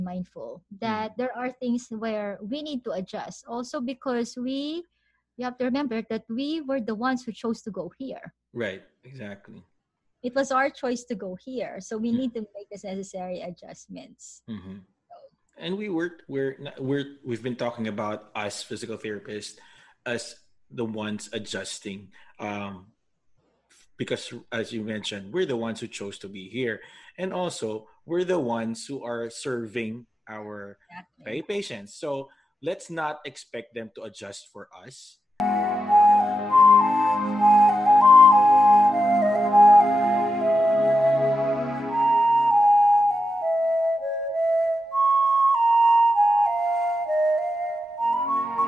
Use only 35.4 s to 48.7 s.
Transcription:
Already playing: G#3 B3 E4 F#4 F#5
35.89 G#3 C4 D#4 C5 G#5
36.20 F#5
36.51 C6
36.81 A5
37.40 G#5
37.69 F#5
37.86 G#5
38.01 C6
38.32 G#5
38.89 G#3 C4 F4 G#4 F5
39.22 D#5
39.35 F5
39.51 G#5
39.80 F5
40.40 C#3 B3 C#4 E4 G#4 E5
41.90 A#5
42.51 G#5
43.11 F#5
43.42 E5
44.01 C#5
44.32 E5
44.93 C#6
45.55 A#5
46.15 G#5
46.46 F5
47.08 D#5
47.38 F5
47.96 A#3 C#4 F#4 A#4 A#5
48.13 B5
48.28 C#6
48.58 C#6

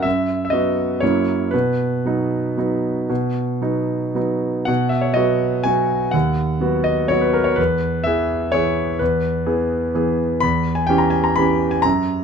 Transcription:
0.02 F#2 E5
0.45 E5
0.50 F#3 B3 F#4 D#5
1.00 F#2 F#3 A#3 E4 C#5
1.51 B2 B4
2.05 F#3 B3 D#4
2.57 F#3 B3 D#4
3.10 B2
3.62 F#3 B3 D#4
4.15 F#3 B3 D#4
4.65 B2 F#5
4.89 E5
5.01 C#5
5.14 F#3 B3 F#4 D#5
5.63 F#3 B3 F#4 G#5
6.11 D#2 F#5
6.61 F#3 B3 F#4
6.84 D#5
7.08 F#3 B3 F#4 C#5
7.21 B4
7.33 A#4
7.44 C#5
7.56 E2 B4
8.04 E3 B3 G#4 E5
8.52 E3 B3 G#4 C#5
8.99 E2 B4
9.46 E3 B3 G#4
9.95 E3 B3 G#4
10.40 E2 B5
10.75 G#5
10.87 E3 C#4 G4 G5
10.98 A#5
11.10 G#5
11.24 A#5
11.36 E3 C#4 G4 B5
11.71 G#5
11.82 F#2 A#5

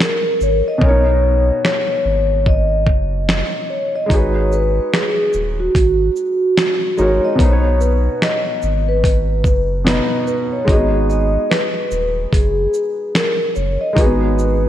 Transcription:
Already playing: G#3 B3 D#4 F#4 G#4
0.00 A#4, finger snap, snare, closed hi-hat
0.41 G#1 C#5, shaker
0.68 D#5
0.78 B2 B3, kick
0.82 B1 C#4 A#4 C#5
0.88 D#4 C#5
1.65 C#5, finger snap, snare
2.05 G#1
2.46 D#5, kick
2.87 F#1, kick
3.29 finger snap, snare
3.70 C#5
3.96 D#5
4.06 G#3 D#4, kick
4.11 G#1 F#4 G#4 C#5, closed hi-hat
4.16 B4
4.52 B4, shaker
4.93 G#4, finger snap, snare, closed hi-hat
5.33 D#1, shaker
5.60 F#4
5.75 G#1, kick, closed hi-hat
6.16 shaker
6.58 finger snap, snare, closed hi-hat
6.97 G#1 G#3 D#4 F#4 A#4 C#5, shaker
7.02 C#5
7.24 D#5
7.35 B2 B3, kick
7.40 B1 D#4 B4 C#5, closed hi-hat
7.45 C5
7.52 C#5
7.81 B4, shaker
8.22 D#5, finger snap, snare, closed hi-hat
8.62 G#1, shaker
8.89 B4
9.04 kick, closed hi-hat
9.44 F#1, kick, shaker
9.84 B2 B3 D#4, finger snap, snare, closed hi-hat
9.89 B4 D#5
10.27 B4, shaker
10.52 C#5
10.65 G#1 G#3 D#4, kick
10.69 F#4 G#4 D#5, closed hi-hat
10.75 B3
11.10 D#5, shaker
11.50 B4, finger snap, snare, closed hi-hat
11.91 D#1, shaker
12.32 F#1 G#4, kick, closed hi-hat
12.74 shaker
13.15 A#4, finger snap, snare, closed hi-hat
13.55 F#1 C#5, shaker
13.81 D#5
13.93 G#3 D#4, kick
13.97 G#1 F#4 G#4 B4, closed hi-hat
14.03 B3
14.39 shaker

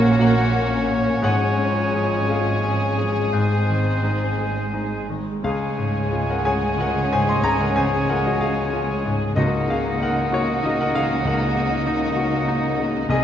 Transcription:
Already playing: A#1 A#2 A#3 C#4 F#4 A#4 C5 C#5 F#5 G#5 A#5
0.19 F#4 A#4 F#5
0.53 C#4
0.87 A#2
1.22 G#1 G#2 F3 G#3 G#4 C#5 F#5 G#5
1.57 G#3
1.93 C#4
2.29 G#4 F5
2.64 C#4
2.98 G#3
3.32 G#2 G#3 C4 C5
3.69 D#3
4.04 D#4
4.39 G#4
4.74 D#4
5.09 D#3
5.44 C#2 C#3 G#3 C#4 G#4 C#5 F5 G#5
5.78 G#2
6.12 F4
6.30 A#4 F#5
6.44 G#3 C#4 G#4 C#5 G#5
6.78 F4 A#4 F#5
7.11 G#2 C5 G#5
7.29 D#5 C6
7.43 C#2 C#5 A#5
7.61 A#4 F#5
7.76 C#4 C5 G#5
8.09 F4 A#4 F#5
8.26 F#4 D#5
8.41 G#3 C#4 G#4 F5
8.73 F4
9.05 G#2
9.35 C#2 C#3 A#3 D#4 F#4 A#4 D#5 F#5
9.68 C#3 G#4 F5
10.00 D#4 A#4 F#5
10.32 A#3 D#4 F#4 C#5
10.63 D#4 F#4 D#5
10.81 A#4 F#5
10.94 C#3 G#4 F5
11.23 C#2 A#3 D#4 F#5
11.29 A#4
11.55 A#3
11.87 D#4
12.17 F#4
12.48 D#4
12.78 C#3
13.08 C2 C3 G#3 D#4 G#4 D#5 G#5

